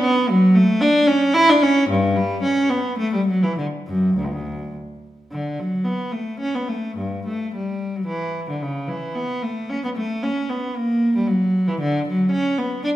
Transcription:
0.01 B3
0.29 F#3
0.55 A3
0.81 D4
1.07 C#4
1.34 E4
1.49 D4
1.63 C#4
1.90 G2
2.16 G3
2.43 C#4
2.69 B3
2.98 A3
3.14 G3
3.27 F#3
3.43 E3
3.58 D3
3.87 F#2
4.16 D2
4.24 C#2
4.31 D2
5.32 D3
5.59 F#3
5.84 B3
6.12 A3
6.40 C#4
6.55 B3
6.68 A3
6.97 G2
7.27 A3
7.55 G3
7.96 F#3
8.06 E3
8.50 D3
8.62 C#3
8.88 E3
9.16 B3
9.42 A3
9.70 C#4
9.84 B3
9.97 A3
10.23 C#4
10.49 B3
10.76 A#3
11.15 G3
11.27 F#3
11.67 E3
11.81 D3
12.08 F#3
12.32 C#4
12.58 B3
12.84 D4

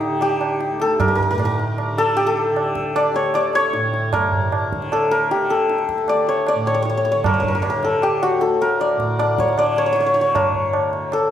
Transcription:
Already playing: D2 A2 D3 D#4 G4 A4
0.01 tabla te
0.09 D3
0.21 G4, tabla na
0.41 tabla na
0.60 tabla te
0.71 D2
0.80 A4, tabla te
1.00 A#4, tabla na, tabla ge
1.08 A#4
1.15 A#4, tabla ge
1.23 A#4
1.31 A2 A#4
1.38 A#4, tabla na
1.45 A#4
1.59 tabla te
1.78 tabla na
1.92 D3
1.98 A4, tabla na
2.17 G4, tabla te
2.27 A4
2.37 tabla te
2.52 D3
2.56 tabla na
2.75 tabla ke
2.96 D5, tabla na
3.13 D2 C#5, tabla te
3.34 D5, tabla na
3.53 C#5, tabla na
3.73 A2, tabla te
3.93 tabla te
4.13 A2 A#4, tabla na, tabla ge
4.32 tabla ge
4.52 tabla na
4.72 D3, tabla ke
4.82 tabla te
4.92 A4, tabla na
5.11 A#4, tabla na
5.31 D3 G4, tabla te
5.50 A4, tabla te
5.69 tabla te
5.78 tabla te
5.89 tabla ke
5.95 D2, tabla te
6.08 D5, tabla na
6.27 C#5, tabla te
6.47 D5, tabla na
6.55 A2
6.66 C#5, tabla na
6.74 C#5
6.82 C#5, tabla te
6.90 C#5
6.97 C#5
7.05 C#5, tabla te
7.12 D3 C#5
7.24 A#4, tabla na, tabla ge
7.34 A#4
7.40 A#4, tabla ge
7.48 A#4
7.55 A#4
7.62 A#4, tabla na
7.70 A#4
7.76 D3
7.83 A4, tabla te
8.02 G4, tabla na
8.22 F#4, tabla na
8.36 D2
8.41 A4, tabla te
8.61 A#4, tabla te
8.80 D5, tabla na
8.97 A2, tabla ke
9.19 D5, tabla na
9.38 C#5, tabla ke
9.48 tabla te
9.56 D3 D5, tabla na
9.76 C#5, tabla na
9.86 C#5
9.93 C#5, tabla te
10.00 C#5
10.06 C#5
10.14 D3 C#5, tabla te
10.21 C#5
10.35 A#4, tabla na, tabla ge
10.54 tabla ge
10.73 D2, tabla na
10.93 tabla te
11.12 A4, tabla na

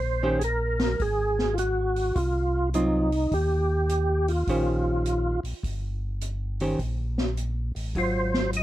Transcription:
Already playing: A#1 C5
0.23 D#3 C#4 G4 C5
0.39 G#4, closed hi-hat
0.44 A#4
0.80 snare, open hi-hat
1.00 G#1 G#4, kick, open hi-hat
1.39 snare
1.54 F4, closed hi-hat
1.59 F#4
1.96 open hi-hat
2.15 C2 F4, kick, open hi-hat
2.74 F#3 C4 D#4 F4, closed hi-hat
3.12 open hi-hat
3.32 D#2 G4, kick, open hi-hat
3.89 closed hi-hat
4.28 F4, open hi-hat
4.47 A#1 D#3 C#4 G4 C5, kick, open hi-hat
5.06 closed hi-hat
5.43 A#1, open hi-hat
5.63 G1, kick, open hi-hat
6.21 closed hi-hat
6.60 D#3 C#4 G4 C5, open hi-hat
6.79 A#1, kick, open hi-hat
7.18 snare
7.37 closed hi-hat
7.75 A1, open hi-hat
7.95 G#1 F#3 F4 C5, kick, open hi-hat
8.34 snare
8.53 D#5, closed hi-hat

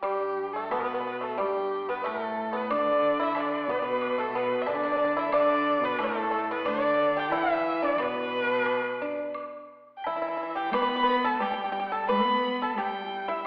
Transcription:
0.02 G2 G3 G4, high woodblock
0.53 A3 A4
0.71 B2 B3 B4, high woodblock, low woodblock
0.80 B3
0.94 B3
1.01 B3
1.07 B3
1.21 A3 A4
1.38 G2 G3 G4, high woodblock
1.89 B3 B4
2.04 A2 A3 A4, low woodblock
2.53 B3 B4
2.70 D3 D4 D5, high woodblock
3.20 E4 E5
3.35 D3 D4, high woodblock, low woodblock
3.40 D5
3.68 B2 B3 B4
3.79 B2 B3 D5
3.84 B4
4.01 high woodblock
4.18 A3 A4
4.33 B2 B3
4.37 B4
4.62 E5
4.66 D3 D4 D5, low woodblock
4.75 D4
4.83 D4
4.92 D4
4.96 D4
5.05 D4
5.17 E4 E5
5.32 D3 D4 D5, high woodblock
5.81 B2 B3 B4
5.99 A2 A3, high woodblock, low woodblock
6.03 A4
6.09 A3
6.15 A3
6.23 A3
6.31 A3
6.38 A3
6.51 B3 B4
6.65 D3 D4 D5, high woodblock
7.17 G4 G5
7.31 E3 E4, low woodblock
7.37 E5
7.82 D4 D5
7.98 B2 B3, high woodblock
8.02 B4
8.66 high woodblock, low woodblock
9.02 D4
9.34 high woodblock
9.97 G5
10.04 E3 E4 E5, low woodblock
10.16 E4
10.22 E4
10.28 E4
10.37 E4
10.43 E4
10.56 G4 G5
10.72 B3 B4 B5, high woodblock
10.82 B4
10.89 B4
10.96 B4
11.03 B4
11.10 B4
11.24 A4 A5
11.40 G3 G4 G5, high woodblock, low woodblock
11.51 G4
11.64 G4
11.72 G4
11.80 G4
11.92 A4 A5
12.09 B3 B4 B5, high woodblock
12.62 A4 A5
12.76 G3 G4 G5, low woodblock
13.09 E4
13.28 E4 E5

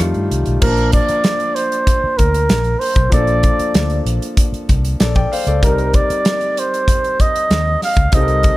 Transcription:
0.00 F2 D#3 G3 A3 F4
0.14 G2, closed hi-hat
0.31 C2, closed hi-hat
0.46 B1, closed hi-hat
0.61 A#1 F3 A#3 D4 A#4 A5, kick, crash
0.77 closed hi-hat
0.92 D5, kick, closed hi-hat
1.09 muted fingered electric bass stroke, closed hi-hat
1.24 snare, closed hi-hat
1.40 closed hi-hat
1.55 C5, closed hi-hat
1.72 closed hi-hat
1.87 kick, closed hi-hat
2.04 muted fingered electric bass stroke
2.18 D2 A#4, kick, closed hi-hat
2.34 closed hi-hat
2.49 A#1, snare, closed hi-hat
2.64 closed hi-hat
2.80 C5, open hi-hat
2.96 B1, kick, closed hi-hat
3.10 A#1 F3 A#3 D4 D5, kick, closed hi-hat
3.14 A4
3.27 closed hi-hat
3.43 kick, closed hi-hat
3.59 muted fingered electric bass stroke, closed hi-hat
3.74 D2, snare, closed hi-hat
3.90 closed hi-hat
4.05 A#1, closed hi-hat
4.22 closed hi-hat
4.37 kick, closed hi-hat
4.52 muted fingered electric bass stroke, closed hi-hat
4.69 C2, kick, closed hi-hat
4.85 closed hi-hat
5.00 A#1 A4 D5, snare, closed hi-hat
5.15 D5 G5, kick, closed hi-hat
5.32 C5 F5, open hi-hat
5.47 C#2 A4 D5, closed hi-hat
5.62 C2 G3 C4 D#4 A#4, kick, closed hi-hat
5.66 A#4
5.78 closed hi-hat
5.94 D5, kick, closed hi-hat
6.10 muted fingered electric bass stroke, closed hi-hat
6.25 snare, closed hi-hat
6.41 closed hi-hat
6.57 C5, closed hi-hat
6.74 closed hi-hat
6.88 kick, closed hi-hat
7.04 closed hi-hat
7.20 D#5, kick, closed hi-hat
7.36 closed hi-hat
7.51 D#2, snare, closed hi-hat
7.82 F5, snare, open hi-hat
7.97 C#2, kick, closed hi-hat
8.12 C2 G3 C4 D#4 D#5, kick, closed hi-hat
8.16 A4
8.23 A#4
8.28 closed hi-hat
8.43 kick, closed hi-hat

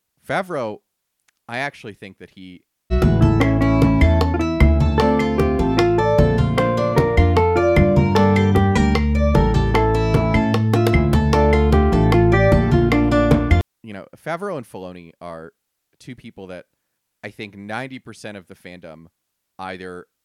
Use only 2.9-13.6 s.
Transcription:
Already playing: F#4 E5
3.02 A1 E3 G#3 B3 E4 B4, high bongo, low bongo, high conga
3.21 E4 A4, high conga
3.40 E3 A3 C#4 E4, high bongo, high conga, claves
3.61 C#4 E4, high bongo, high conga
3.81 E3 A3 C#4 E4, high bongo, high conga
4.01 E2 A3 C#4 E4 A4, high bongo, high conga, claves
4.21 muted nylon-string guitar stroke, high bongo, high conga
4.34 F4
4.39 E4 E5, high conga
4.60 D2 E3 A3 C#4 E4, high bongo, low bongo, high conga, claves
4.80 A4, high conga
4.98 D3 A3 C4 D4 F4 A4, high bongo
5.19 F4, high bongo, high conga, claves
5.38 D3 A3 C4 F4 G4, high bongo, high conga
5.59 A1 A3 C4 F4 A4, high bongo, high conga
5.78 F4, muted nylon-string guitar stroke, high bongo, high conga, claves
5.98 A4 D5, high conga
6.18 A#1 D3 A3 C4 F4 A4, high bongo, low bongo, high conga
6.38 F4, high conga
6.58 D3 A#3 D4 F4 C5, high bongo, high conga, claves
6.77 D4, high bongo, high conga
6.96 D3 A#3 D4 F4 A#4, high bongo, high conga
7.17 F2 A#3 D4 F4, high bongo, high conga, claves
7.37 A4, muted nylon-string guitar stroke, high bongo, high conga
7.56 F4 D5, high conga
7.76 G2 D3 A#3 D4 F4, high bongo, low bongo, high conga, claves
7.96 A#4, high conga
8.15 D3 G3 A#3 D4 G4 A4, high bongo, high conga
8.36 G4, high bongo, high conga, claves
8.55 G3 A#3 D4 G4, high bongo, high conga
8.75 D2 G3 A#3 D4 G4 A#4, high bongo, high conga
8.95 muted nylon-string guitar stroke, high bongo, high conga, claves
9.15 D5, high conga
9.35 A1 G3 A#3 D4 G4 A4 A#4, high bongo, low bongo, high conga
9.54 G4 A4, high conga
9.74 E3 A3 C#4 E4 A4, high bongo, claves
9.94 E4, high bongo, high conga
10.14 E3 A3 C#4 E4, high bongo, high conga
10.34 A2 A3 C#4 E4 A4, high bongo, high conga, claves
10.54 muted nylon-string guitar stroke, high bongo, high conga
10.73 F4 E5, high bongo, high conga
10.87 high bongo
10.93 D2 E3 A3 C#4 E4, high conga, claves
11.13 A4, low bongo, high conga
11.33 D3 A3 D4 F4 A4, high bongo, high conga
11.53 F4, high bongo, high conga, claves
11.72 D3 A3 D4 F4 G4, high bongo, high conga
11.92 A1 A3 D4 F4 A4, high bongo, high conga
12.12 F4, muted nylon-string guitar stroke, high bongo, high conga, claves
12.32 G4 D5, high conga
12.52 A#1 D3 A3 D4 F4 A4, high bongo, low bongo, high conga
12.71 F4, high conga
12.91 D3 A#3 D4 F4, high bongo, high conga, claves
13.11 D4, high bongo, high conga
13.31 D3 A#3 D4 F4, high bongo, high conga
13.50 F2 A#3 D4 F4, high bongo, high conga, claves

